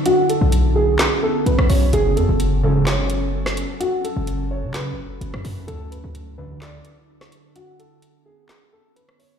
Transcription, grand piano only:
X:1
M:4/4
L:1/8
Q:1/4=128
K:F#m
V:1 name="Grand piano"
F A2 G2 A B c | G A2 A c4 | F A2 c B4 | A B2 B d4 |
F A2 G2 A B c |]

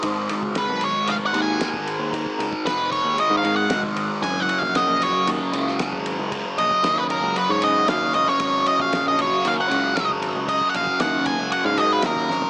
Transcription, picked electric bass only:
X:1
M:4/4
L:1/16
Q:1/4=115
K:F#
V:1 name="Picked electric bass" clef=bass
G,,,2 z C,,2 B,,,2 z E,,, z D,,3 G,,,2 D,,- | D,, z C,, z E,,,3 D,, z G,,3 E,,,2 G,,, z | G,,,2 z A,,,2 A,,,2 z D,, z C,,3 G,,,2 C,,- | C,, z A,,, z D,,3 C,, z G,,3 D,,2 G,,, z |
G,,,2 z A,,,2 A,,,2 z D,, z C,,3 G,,,2 C,,- | C,, z A,,, z D,,3 C,, z G,,3 D,,2 G,,, z |]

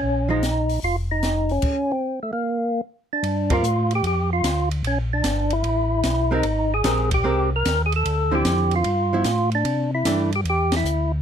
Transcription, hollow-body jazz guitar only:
X:1
M:4/4
L:1/8
Q:"Swing" 1/4=150
K:Cm
V:1 name="Hollow-body jazz guitar"
z [F,A,E] z6 | z8 | [K:Gm] z [G,CFB] z6 | z6 z [_A,CGB] |
z2 [_A,CGB] z [A,CGB] z3 | z [D,F,C=E]3 z [F,=B,E] z2 | z2 [=E,A,D] z4 z |]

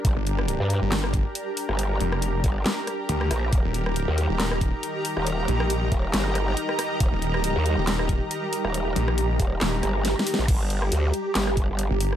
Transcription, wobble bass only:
X:1
M:4/4
L:1/16
Q:"Swing 16ths" 1/4=138
K:Gm
V:1 name="Wobble bass" clef=bass
G,,, z4 G,,2 z8 G,,,- | G,,,2 z4 G,,,2 z6 B,,,2 | E,,, z4 E,,2 z8 E,,,- | E,,,2 z4 E,,,2 G,,,4 z4 |
E,,, z4 E,,2 z8 E,,,- | E,,,2 z4 E,,,2 z2 G,,,3 z2 B,,, | G,,,4 D,,2 z2 G,,,3 G,,,2 z3 |]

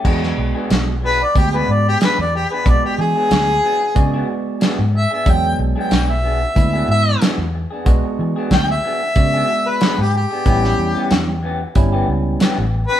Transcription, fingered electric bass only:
X:1
M:4/4
L:1/16
Q:"Swing 16ths" 1/4=92
K:Emix
V:1 name="Fingered electric bass" clef=bass
E,,2 B,,, z B,,,4 D,,2 G,,2 z E,,2 z | B,,, z E, z D,,2 z2 C,2 z3 G,,2 z | E,,2 B,,, z B,,,4 D,,2 G,,2 z E,,2 z | B,,, z E, z D,,2 z2 C,2 z3 G,,2 z |
A,,,2 E,, z E,,4 =G,,,2 C,,2 z A,,,2 z |]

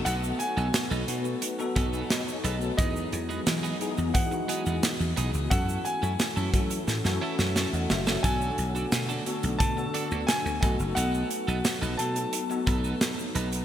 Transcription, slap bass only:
X:1
M:4/4
L:1/16
Q:1/4=88
K:Bmix
V:1 name="Slap bass" clef=bass
B,,,2 z B,,, z B,,, B,,2 z2 B,,,2 z2 B,,,2 | E,,2 E,,2 E,2 z E,, E,2 z E,, z E,, B,,, C,, | F,,2 z F,, z F,, F,2 A,, F,, z F,,2 E,, F,,,2 | B,,,2 B,,,2 B,,2 z B,,, B,,2 z =D,, z D,, B,,, F,,, |
B,,,2 z B,,, z B,,, B,,2 z2 B,,,2 z2 B,,,2 |]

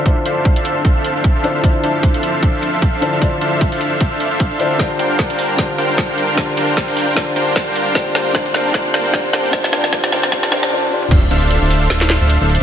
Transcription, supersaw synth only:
X:1
M:4/4
L:1/16
Q:"Swing 16ths" 1/4=152
K:Dm
V:1 name="Supersaw synth"
[DAcef] z [DAcef]3 [DAcef]3 [DAcef]3 [DAcef]2 [DAcef]2 [DAcef] | [DAcef] z [DAcef]3 [DAcef]3 [DAcef]3 [DAcef]2 [DAcef]2 [DAcef] | [DAcf] z [DAcef]3 [DAcef]3 [DAcef]3 [DAcef]2 [DAcef]2 [DAcef] | [DBcfg] z [DBcfg]3 [DBcfg]3 [DBcfg] z [DBcfg]3 [DBcfg]3 |
[DBcfg] z [DBcfg]3 [DBcfg]3 [DBc] z [DBcfg]3 [DBcfg]3 | z2 [DBcfg]2 [DB] z [DBcfg]2 [DBcfg] z [DBcfg]2 [DBcfg] z [DBcfg]2 | D z [DBcfg] z [DBcfg] z [DBcfg] z [DBcfg] z [DBcfg] z4 z | [DAcef] z [DAcef]3 [DAcef]3 [DAcef]3 [DAcef]2 [DAcef]2 z |]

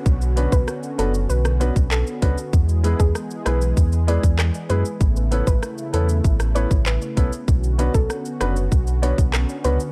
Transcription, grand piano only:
X:1
M:4/4
L:1/8
Q:1/4=97
K:Bdor
V:1 name="Grand piano"
z [B,CDFB] z [B,CDFB] z [B,CDFB] z [B,CDFB] | z [G,B,EGB] z [G,B,EGB] z [G,B,EGB] z [G,B,EGB] | z [B,CEAB] z [B,CEAB] z [B,CEAB] z [B,CEAB] | z [B,CDFB] z [B,CDFB] z [B,CDFB] z [B,CDFB] |]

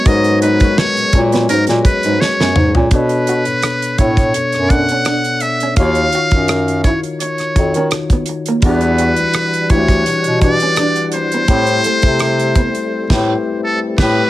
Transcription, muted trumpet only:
X:1
M:4/4
L:1/16
Q:"Swing 16ths" 1/4=84
K:Bmix
V:1 name="Muted trumpet"
d2 B2 c2 z2 ^A2 B2 c3 z | B6 c4 f4 e2 | ^e6 c2 c4 z4 | B6 c4 =d4 ^B2- |
^B12 A2 =B2 |]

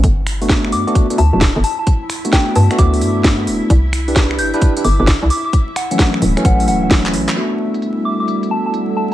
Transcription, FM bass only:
X:1
M:4/4
L:1/16
Q:"Swing 16ths" 1/4=131
K:G
V:1 name="FM bass" clef=bass
G,,,6 G,, z3 D,, D,,,2 G,,, z2 | z6 G,, z D,,2 G,,4 D,,, z | C,,6 G,,, z3 G,,, G,,,2 C,, z2 | z6 D,,, z A,,,2 D,,,4 A,,, z |
z16 |]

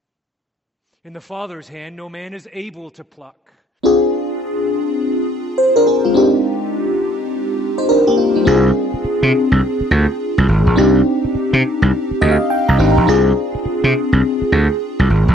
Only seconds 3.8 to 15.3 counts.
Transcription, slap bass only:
X:1
M:4/4
L:1/16
Q:"Swing 16ths" 1/4=104
K:Bbmix
V:1 name="Slap bass" clef=bass
z16 | z16 | C,,2 z3 C, z C,, z2 D,, z2 C,, A,,, B,,, | C,,2 z3 C, z C,, z2 D,, z2 C,, A,,, B,,, |
C,,2 z3 C, z C,, z2 D,, z2 C,, A,,, B,,, |]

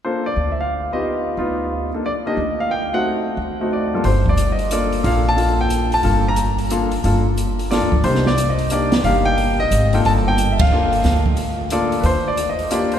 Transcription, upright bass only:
X:1
M:3/4
L:1/8
Q:"Swing" 1/4=180
K:Gm
V:1 name="Upright bass" clef=bass
z2 D,,3 z | z2 D,,3 z | z2 D,,3 z | z2 D,,3 z |
G,,,6 | B,,,6 | G,,,6 | G,,,4- (3G,,, D,, G,, |
C,,6 | G,,,4 _A,,,2 | G,,,4 ^F,,,2 | D,,6 |
E,,6 |]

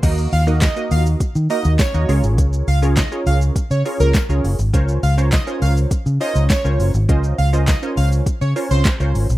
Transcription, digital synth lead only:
X:1
M:4/4
L:1/16
Q:1/4=102
K:Bbm
V:1 name="Digital synth lead"
z2 f z e2 f z3 e2 d3 z | z2 f z e2 f z2 d z B2 z3 | z2 f z e2 f z3 e2 d3 z | z2 f z e2 f z2 d z c2 z3 |]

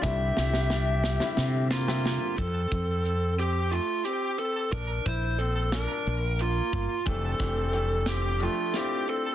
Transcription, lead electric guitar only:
X:1
M:7/8
L:1/8
Q:1/4=90
K:F
V:1 name="Lead electric guitar"
e4- e F2 | A3 G F G A | B c A B2 F2 | A3 G F G A |]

